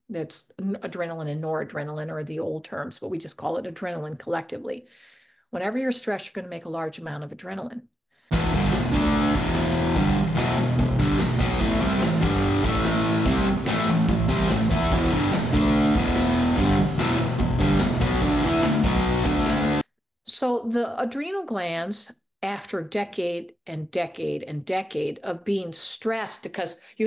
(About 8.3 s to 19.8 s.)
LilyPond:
<<
  \new Staff \with { instrumentName = "Distorted electric guitar" } { \clef bass \time 4/4 \key a \major \tempo 4 = 146 <e, b, e>8 <g, d g>8 <e, b,>8 <d a d'>4 <e, b, e>4. | <g, d g>8 r8 <e, b, e>8 <e, b,>8 <e, b,>8 <g, d g>8 <e, b,>8 <b, fis b>8 | <a, e a>8 <c g c'>8 <a, e>8 <g, d g>4 <a, e a>4. | <c g c'>8 r8 <a, e a>8 <a, e>8 <a, e>8 <c g c'>8 <a, e>8 <e b e'>8 |
<e, b, e>8 <g, d g>8 <e, b,>8 <d a d'>4 <e, b, e>4. | <g, d g>8 r8 <e, b, e>8 <e, b,>8 <e, b,>8 <g, d g>8 <e, b,>8 <b, fis b>8 | <d a d'>8 <e b e'>8 <d a>8 <b, fis b>4 <d a d'>4. | }
  \new Staff \with { instrumentName = "Picked electric bass" } { \clef bass \time 4/4 \key a \major e,,8 g,,8 e,,8 d,4 e,,4. | g,,8 r8 e,,8 e,,8 e,,8 g,,8 e,,8 b,,8 | a,,8 c,8 a,,8 g,,4 a,,4. | c,8 r8 a,,8 a,,8 a,,8 c,8 a,,8 e,8 |
e,,8 g,,8 e,,8 d,4 e,,4. | g,,8 r8 e,,8 e,,8 e,,8 g,,8 e,,8 b,,8 | d,8 e,8 d,8 b,,4 d,4. | }
  \new DrumStaff \with { instrumentName = "Drums" } \drummode { \time 4/4 <hho bd>16 sn16 <hho bd>8 <hho sn>8 <hho bd>8 hho8 <hho bd>8 <hho sn>8 hho8 | <hho bd>16 sn16 hho8 <hho sn>8 hho8 <hho bd>8 <hho bd>8 <hho sn>8 <hho bd>8 | <hho bd>8 hho8 <hho sn>8 <hho bd>8 hho8 <hho bd>8 <hho sn>8 hho8 | <hho bd>8 hho8 <hho sn>8 hho8 <hho bd>8 <hho bd sn>8 <hho sn>8 <hho bd>8 |
<hho bd>8 hho8 <hho sn>8 <hho bd>8 hho8 <hho bd>8 <hho sn>8 hho8 | <hho bd>16 sn16 hho8 <hho sn>8 hho8 <hho bd>8 <hho bd>8 <hho sn>8 <hho bd>8 | <hho bd>8 hho8 <hho sn>8 <hho bd>8 hho8 <hho bd>8 <hho sn>8 hho8 | }
>>